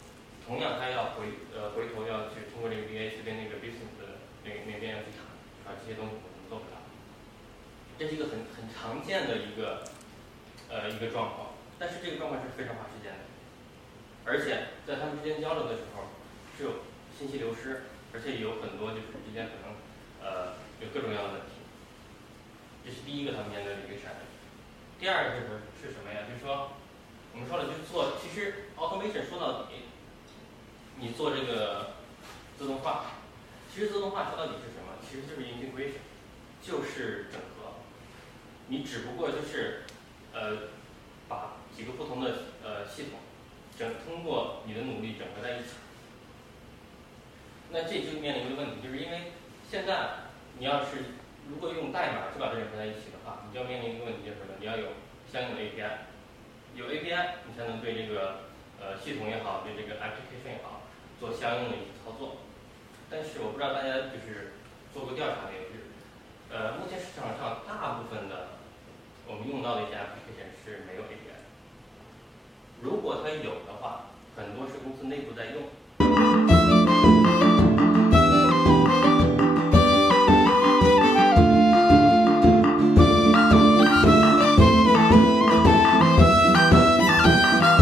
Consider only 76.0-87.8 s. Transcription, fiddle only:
76.19 B4
76.48 E5
76.68 D5
76.86 C5
77.03 B4
77.23 C5
77.41 D5
78.11 E5
78.31 D5
78.44 B4
78.49 C5
78.67 B4
78.87 C5
79.04 D5
79.72 D5
80.12 B4
80.29 A4
80.48 B4
80.83 B4
81.03 A4
81.21 G4
81.38 F4
82.98 D5
83.34 F5
83.52 D5
83.79 G5
84.04 E5
84.39 D5
84.58 C5
84.86 B4
84.95 A4
85.12 B4
85.51 B4
85.65 A4
86.01 C5
86.20 E5
86.55 G5
86.72 E5
87.00 B5
87.07 A5
87.24 G5
87.61 F5
87.78 E5

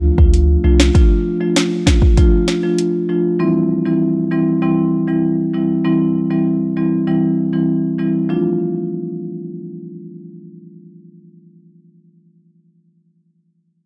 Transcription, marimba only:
0.18 F3 A3 D4 F4
0.64 F3 A3 D4 F4
0.94 F3 A3 D4 F4
1.40 F3 A3 D4 F4
1.86 F3 A3 D4 F4
2.17 F3 A3 D4 F4
2.63 F3 A3 D4 F4
3.09 F3 A3 D4 F4
3.39 E3 G3 C4 E4
3.86 E3 G3 C4 E4
4.31 E3 G3 C4 E4
4.62 E3 G3 C4 E4
5.08 E3 G3 C4 E4
5.54 E3 G3 C4 E4
5.84 E3 G3 C4 E4
6.30 E3 G3 C4 E4
6.77 E3 G3 C4 E4
7.07 E3 G3 C4 E4
7.53 E3 G3 C4 E4
7.99 E3 G3 C4 E4
8.29 F3 A3 D4 F4

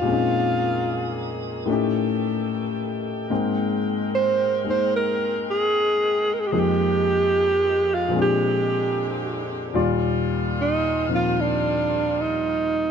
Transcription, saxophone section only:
Already playing: D#3
0.06 A#3 G#4
1.66 A4 G5
3.28 G#3 C4 A#4
6.52 F3 A#3 D#4
8.14 D3 C4 G4
9.74 D#3 G3 F4

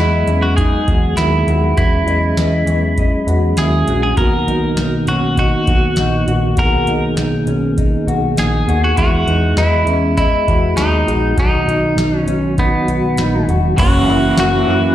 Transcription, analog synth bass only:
Already playing: E2
0.27 E2
0.88 E2
1.17 D#2
1.47 D#2
1.77 E2
2.06 E2
2.37 E2
2.66 E2
3.27 E2
3.57 D#2
3.87 A#1
4.17 B1
4.47 B1
4.78 B1
5.07 B1
5.67 B1
5.98 A#1
6.28 A#1
6.57 B1
6.88 B1
7.17 B1
7.47 B1
8.07 B1
8.37 A#1
8.67 D#2
8.98 E2
9.27 E2
9.57 E2
9.86 E2
10.48 E2
10.77 D#2
11.08 A#1
11.38 B1
11.68 B1
11.97 B1
12.27 B1
12.88 B1
13.19 A#1
13.48 E1
13.78 F#1
14.07 F#1
14.37 F#1
14.67 F#2

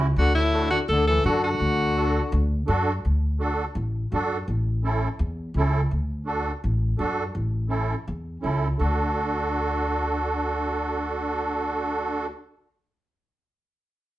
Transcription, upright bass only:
Already playing: C#2
0.16 D2
0.88 D2
1.24 F#2
1.60 D2
2.32 D2
2.68 F#2
3.05 D2
3.75 A1
4.12 F#2
4.48 A1
5.19 E2
5.54 C#2
5.91 D2
6.64 A1
6.99 F#2
7.35 A1
8.08 E2
8.44 C#2
8.79 D2

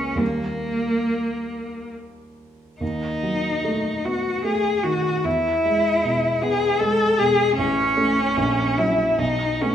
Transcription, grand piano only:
Already playing: C#2 A#3
0.15 D#2 G3 A#3
2.81 D#2
3.23 F#3
3.64 A3
4.05 B3
4.45 A3
4.84 D#3
5.24 E2
5.65 G#3
6.05 B2
6.43 B3
6.81 G#3
7.20 B2
7.58 A1
7.97 A3 C#4
8.37 A#1
8.78 F#3 C#4
9.18 B1
9.61 A3 B3

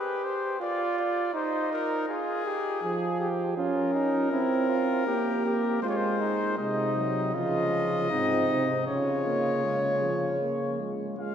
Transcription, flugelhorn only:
Already playing: G4
0.60 F4
1.34 D#4
2.09 F4
2.46 G4
2.83 G#4
3.20 G4
3.57 F4
3.94 D#4
4.31 E4
4.69 F4
5.07 G4
5.45 G4
5.83 F4
6.20 D#4
6.58 D#4
7.34 F4
8.10 D#4
8.87 F4
11.19 F4

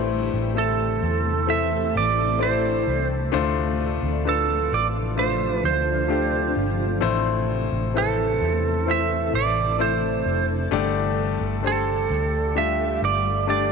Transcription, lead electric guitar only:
0.58 A4
1.50 E5
1.97 D5
2.43 C5
4.29 A4
4.74 D5
5.19 C5
5.65 C5
7.98 A4
8.91 E5
9.35 D5
9.81 C5
11.67 A4
12.58 E5
13.05 D5
13.50 D5

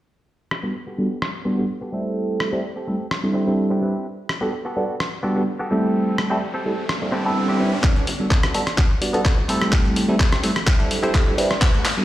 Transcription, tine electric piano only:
0.63 G3 B3 D4 F#4 A4
0.98 G3 B3 D4 F#4 A4
1.45 G3 B3 D4 F#4 D5
1.58 G3 B3 D4 F#4 A4
1.92 G3 A3 C4 E4 A4
2.52 G3 A3 C4 E4 A4
2.87 G3 A3 C4 E4 A4
3.23 G3 C4 D4 E4 A4
3.47 G3 C4 D4 E4 A4
3.81 G3 C4 D4 E4 B4
4.41 G3 B3 D4 F#4 A4
4.76 G3 B3 D4 F#4 A4
5.23 G3 B3 D4 F#4 D5
5.36 G3 B3 D4 F#4 A4
5.71 G3 A3 C4 E4 A4
6.30 G3 A3 C4 E4 A4
6.65 G3 A3 C4 E4 A4
7.02 G3 C4 D4 E4 A4
7.25 G3 C4 D4 E4 A4
7.60 G3 C4 D4 E4 B4
8.19 G3 B3 D4 F#4 A4
8.54 G3 B3 D4 F#4 A4
9.01 G3 B3 D4 F#4 D5
9.13 G3 B3 D4 F#4 A4
9.48 G3 A3 C4 E4 A4
10.08 G3 A3 C4 E4 A4
10.43 G3 A3 C4 E4 A4
10.79 G3 C4 D4 E4 A4
11.03 G3 C4 D4 E4 A4
11.37 G3 C4 D4 E4 B4
11.97 G3 B3 D4 F#4 A4

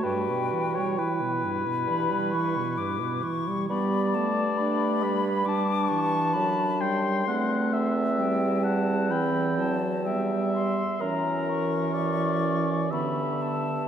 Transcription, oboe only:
0.03 B4
0.74 C#5
0.98 B4
3.71 D5
5.03 B5
5.48 A5
6.81 G5
7.28 F#5
7.73 E5
8.64 F#5
9.11 G5
10.05 E5
11.01 A#4
11.93 D5
12.91 E5

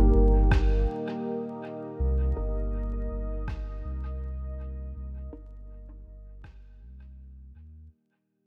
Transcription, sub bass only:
Already playing: G1
0.14 G1
1.99 C2
2.37 G1
3.11 G1
3.85 C2
4.96 C2
5.33 G1
6.07 G1
6.44 G1
6.81 C2
7.55 D#2

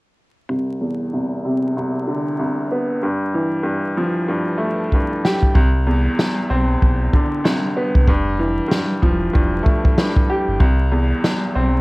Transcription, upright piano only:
0.49 C2
0.81 E2
1.13 C2
1.45 C3
1.77 C2
2.07 D3
2.39 C2
2.72 B3
3.03 G2
3.34 E3
3.63 G2
3.97 F3
4.28 G2
4.58 A3
4.93 G2
5.25 G4
5.55 C2
5.87 E2
6.50 C4
7.13 D3
7.44 C2
7.77 B3
8.08 G2
8.39 E3
8.68 G2
9.02 F3
9.33 G2
9.63 A3
9.98 G2
10.30 G4
10.60 C2
10.92 E2
11.55 C4

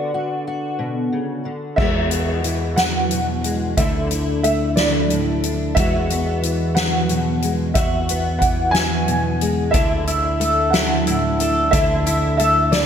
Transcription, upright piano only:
Already playing: D5
1.76 E5
2.76 F#5
3.77 E5
4.43 E5
4.76 D5
5.75 E5
6.75 F#5
7.74 E5
8.39 F#5
8.71 G#5
9.71 E5
10.70 F#5
11.71 E5
12.37 E5
12.71 D5

